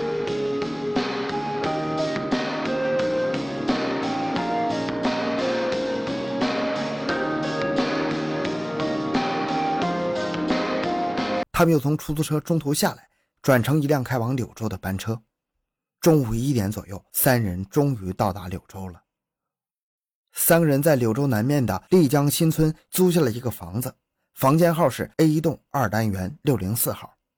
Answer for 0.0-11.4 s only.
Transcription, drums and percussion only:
0.27 kick medium
0.27 closed hi-hat medium
0.62 kick medium
0.62 closed hi-hat medium
0.96 snare loud
0.96 closed hi-hat medium
1.29 kick medium
1.29 closed hi-hat medium
1.63 kick loud
1.63 closed hi-hat loud
1.63 tambourine medium
1.97 closed hi-hat medium
1.97 tambourine soft
2.16 kick medium
2.16 tambourine soft
2.31 snare loud
2.31 closed hi-hat medium
2.31 tambourine medium
2.65 kick loud
2.65 closed hi-hat medium
2.65 tambourine soft
2.99 kick loud
2.99 closed hi-hat loud
2.99 tambourine medium
3.19 tambourine soft
3.34 kick medium
3.34 closed hi-hat medium
3.34 tambourine soft
3.68 snare loud
3.68 closed hi-hat medium
3.68 tambourine medium
4.02 closed hi-hat medium
4.02 tambourine medium
4.35 kick loud
4.35 closed hi-hat medium
4.35 tambourine medium
4.69 closed hi-hat medium
4.69 tambourine soft
4.89 kick medium
5.03 snare loud
5.03 closed hi-hat medium
5.03 tambourine medium
5.38 snare soft
5.38 closed hi-hat medium
5.38 tambourine soft
5.58 tambourine soft
5.72 kick loud
5.72 closed hi-hat loud
5.72 tambourine soft
6.07 kick medium
6.07 closed hi-hat medium
6.07 tambourine soft
6.28 tambourine soft
6.41 snare loud
6.41 closed hi-hat medium
6.41 tambourine medium
6.75 closed hi-hat medium
6.75 tambourine medium
7.09 kick loud
7.09 closed hi-hat medium
7.09 tambourine medium
7.43 closed hi-hat medium
7.43 tambourine soft
7.62 kick medium
7.76 snare loud
7.76 closed hi-hat medium
7.76 tambourine medium
8.10 kick medium
8.10 snare soft
8.10 closed hi-hat medium
8.10 tambourine soft
8.45 kick loud
8.45 closed hi-hat loud
8.45 tambourine medium
8.64 tambourine soft
8.80 kick medium
8.80 closed hi-hat medium
8.80 tambourine soft
9.00 tambourine soft
9.14 snare loud
9.14 closed hi-hat medium
9.14 tambourine medium
9.48 closed hi-hat medium
9.48 tambourine medium
9.82 kick loud
9.82 closed hi-hat loud
9.82 tambourine soft
10.15 closed hi-hat medium
10.15 tambourine soft
10.34 kick medium
10.34 tambourine soft
10.48 snare loud
10.48 closed hi-hat medium
10.48 tambourine medium
10.83 kick loud
10.83 closed hi-hat medium
10.83 tambourine soft
11.17 kick loud
11.17 snare medium
11.17 tambourine medium
11.36 tambourine soft

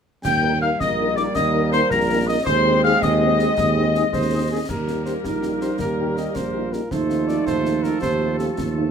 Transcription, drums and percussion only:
0.25 concert bass drum medium
0.25 snare medium
0.25 crash medium
0.81 concert bass drum medium
0.81 snare medium
1.17 snare soft
1.36 concert bass drum medium
1.36 snare medium
1.73 snare medium
1.91 concert bass drum medium
1.91 snare medium
2.46 concert bass drum medium
2.46 snare medium
3.02 concert bass drum medium
3.02 snare medium
3.39 snare medium
3.58 concert bass drum medium
3.58 snare medium
3.95 snare medium
4.13 concert bass drum medium
4.13 snare medium
4.69 concert bass drum medium
4.69 snare medium
4.69 crash soft
4.88 snare soft
5.06 snare soft
5.25 concert bass drum medium
5.25 snare medium
5.43 snare soft
5.61 snare soft
5.79 concert bass drum medium
5.79 snare medium
6.17 snare soft
6.36 concert bass drum medium
6.36 snare medium
6.73 snare soft
6.91 concert bass drum medium
6.91 snare medium
7.10 snare medium
7.29 snare soft
7.47 concert bass drum medium
7.47 snare medium
7.66 snare soft
7.84 snare soft
8.02 concert bass drum medium
8.02 snare medium
8.39 snare medium
8.58 concert bass drum medium
8.58 snare medium

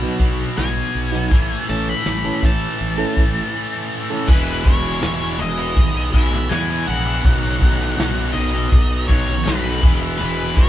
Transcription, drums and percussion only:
0.20 kick medium
0.57 snare loud
0.57 open hi-hat medium
1.14 snare soft
1.31 kick loud
1.31 open hi-hat medium
2.06 snare loud
2.06 open hi-hat medium
2.43 kick medium
2.80 open hi-hat medium
3.17 kick medium
4.28 kick loud
4.28 crash loud
4.28 crash medium
4.65 kick medium
4.65 crash medium
5.02 snare loud
5.02 crash medium
5.40 crash medium
5.77 kick loud
5.77 crash medium
6.13 kick medium
6.13 crash medium
6.33 snare soft
6.51 snare loud
6.51 crash medium
6.88 crash medium
7.25 kick loud
7.25 crash medium
7.62 kick loud
7.62 crash medium
7.81 snare soft
7.99 snare loud
7.99 crash medium
8.36 crash medium
8.72 kick loud
8.72 crash medium
9.09 kick medium
9.09 crash medium
9.47 snare loud
9.47 crash loud
9.83 kick loud
9.83 crash medium
10.20 crash medium
10.57 kick medium
10.57 crash medium

